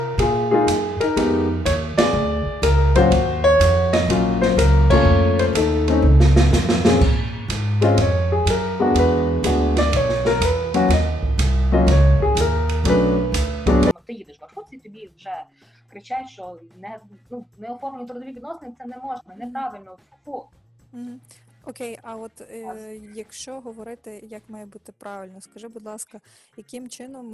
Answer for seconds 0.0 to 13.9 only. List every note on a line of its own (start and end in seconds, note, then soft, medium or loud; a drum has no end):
0.00 0.17 C3 medium
0.00 0.16 F4 medium
0.00 0.21 A#4 medium
0.18 0.66 A#2 medium
0.18 0.52 F4 medium
0.18 0.50 G#4 medium
0.18 ride medium
0.51 0.66 G#3 medium
0.51 0.67 A#3 medium
0.51 0.67 D#4 medium
0.51 0.67 F4 medium
0.51 1.02 G#4 medium
0.67 0.97 F#2 medium
0.67 hi-hat pedal medium
0.67 ride medium
1.00 1.16 D#4 medium
1.00 1.46 A#4 medium
1.00 muted upright bass stroke soft
1.00 ride soft
1.16 1.64 F2 medium
1.16 1.46 G#3 medium
1.16 1.46 B3 medium
1.16 1.46 D#4 medium
1.16 1.47 G4 medium
1.16 ride medium
1.65 1.96 D#2 medium
1.65 1.73 C#5 medium
1.65 hi-hat pedal medium
1.65 ride medium
1.97 2.92 G#4 medium
1.97 2.65 D5 loud
1.97 muted upright bass stroke soft
1.97 snare medium
1.97 ride medium
2.13 2.44 D2 medium
2.46 muted upright bass stroke soft
2.62 3.10 C#2 medium
2.62 2.93 A#4 medium
2.62 hi-hat pedal medium
2.62 ride medium
2.96 3.10 F#3 medium
2.96 3.10 A#3 medium
2.96 3.11 C#4 medium
2.96 3.11 F4 medium
2.96 3.90 F#4 medium
2.96 3.46 C5 loud
2.96 kick medium
2.96 ride soft
3.11 3.58 D#2 medium
3.11 ride medium
3.44 3.94 C#5 loud
3.60 4.07 F2 medium
3.60 hi-hat pedal medium
3.60 ride medium
3.93 4.43 D#5 loud
3.93 snare medium
3.93 ride soft
4.08 4.55 A#1 medium
4.08 4.84 F#3 medium
4.08 4.84 A#3 medium
4.08 4.84 C#4 medium
4.08 4.85 F4 medium
4.08 ride medium
4.41 4.58 C5 medium
4.41 snare soft
4.57 5.04 C#2 medium
4.57 4.88 A#4 medium
4.57 hi-hat pedal medium
4.57 ride medium
4.90 5.52 A3 medium
4.90 5.52 A#3 medium
4.90 5.52 C#4 medium
4.90 5.53 F4 medium
4.90 5.53 A4 medium
4.90 5.40 C#5 loud
4.90 kick medium
4.90 crash medium
5.05 5.53 F2 medium
5.39 5.44 C5 medium
5.39 ride soft
5.53 6.01 D#2 medium
5.53 5.88 D#4 medium
5.53 6.81 A4 medium
5.53 hi-hat pedal medium
5.53 ride medium
5.88 6.02 A3 medium
5.88 6.02 C4 medium
5.88 6.03 C#4 medium
5.88 6.03 D#4 medium
5.88 ride soft
6.02 6.50 C#2 medium
6.20 snare medium
6.36 snare medium
6.50 6.99 F2 medium
6.50 snare medium
6.50 hi-hat pedal medium
6.69 snare medium
6.85 6.99 A#2 medium
6.85 7.00 G#3 medium
6.85 7.00 C4 medium
6.85 7.00 C#4 medium
6.85 7.00 G#4 medium
6.85 snare medium
7.01 7.48 A#2 medium
7.01 kick medium
7.01 crash medium
7.48 7.96 G#2 medium
7.48 hi-hat pedal soft
7.48 ride medium
7.81 7.96 G#3 medium
7.81 7.97 C4 medium
7.81 7.97 C#4 medium
7.81 7.97 F4 medium
7.81 7.99 D#5 medium
7.81 ride soft
7.97 8.45 F2 medium
7.97 ride medium
8.01 8.31 C#5 medium
8.32 8.47 G#4 medium
8.45 8.93 F#2 medium
8.45 hi-hat pedal medium
8.45 ride medium
8.50 8.94 A#4 medium
8.80 9.41 G#3 medium
8.80 9.41 B3 medium
8.80 9.42 D4 medium
8.80 9.42 F#4 medium
8.94 9.42 E2 medium
8.94 ride medium
8.99 9.74 B4 medium
9.43 9.91 D2 medium
9.43 9.73 G#3 medium
9.43 9.74 B3 soft
9.43 9.74 D4 medium
9.43 9.75 F#4 medium
9.43 hi-hat pedal medium
9.43 ride medium
9.76 9.93 D5 medium
9.76 snare soft
9.76 ride soft
9.92 10.40 B1 medium
9.92 ride medium
9.96 10.26 C#5 medium
10.09 snare soft
10.25 10.42 A#4 medium
10.25 snare soft
10.40 10.88 E2 medium
10.40 hi-hat pedal medium
10.40 ride medium
10.45 10.89 B4 medium
10.74 10.89 F#3 medium
10.74 10.89 A#3 medium
10.74 10.89 C#4 medium
10.74 10.90 F#4 medium
10.74 ride soft
10.88 11.19 D#2 medium
10.88 snare soft
10.88 ride medium
10.93 11.69 D#5 medium
11.22 muted upright bass stroke soft
11.22 kick medium
11.38 11.86 C2 medium
11.38 hi-hat pedal medium
11.38 ride medium
11.72 11.86 F#3 medium
11.72 11.87 A#3 medium
11.72 11.87 C#4 medium
11.72 11.87 F4 medium
11.72 11.88 D#5 medium
11.87 12.17 C#2 medium
11.87 snare soft
11.87 ride medium
11.92 12.21 C#5 medium
12.20 12.37 G#4 medium
12.20 muted upright bass stroke soft
12.20 kick medium
12.35 12.83 D#2 medium
12.35 hi-hat pedal medium
12.35 ride medium
12.41 12.84 A#4 medium
12.69 ride soft
12.84 13.32 B1 medium
12.84 13.14 F#3 medium
12.84 13.15 A3 medium
12.84 13.15 C#4 medium
12.84 13.15 D4 medium
12.84 ride medium
12.89 13.64 B4 medium
13.32 13.80 D2 medium
13.32 hi-hat pedal medium
13.32 ride medium
13.66 13.91 F#3 medium
13.66 13.91 G#3 medium
13.66 13.91 B3 medium
13.66 13.85 D4 medium
13.66 kick medium
13.66 ride soft
13.81 13.91 E2 medium
13.81 ride medium
13.86 13.91 D4 medium
13.86 13.91 G#4 medium
13.86 13.91 B4 medium
13.86 13.91 D5 medium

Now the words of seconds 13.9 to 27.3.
ти їдеш в маршрутці, тобі вже кричать, що не ну не оформлені трудові відносини, це не можна, неправильно фу. Mm-hmm. Окей, а от е, якщо говорити, як має бути правильно, скажи, будь ласка, яким чином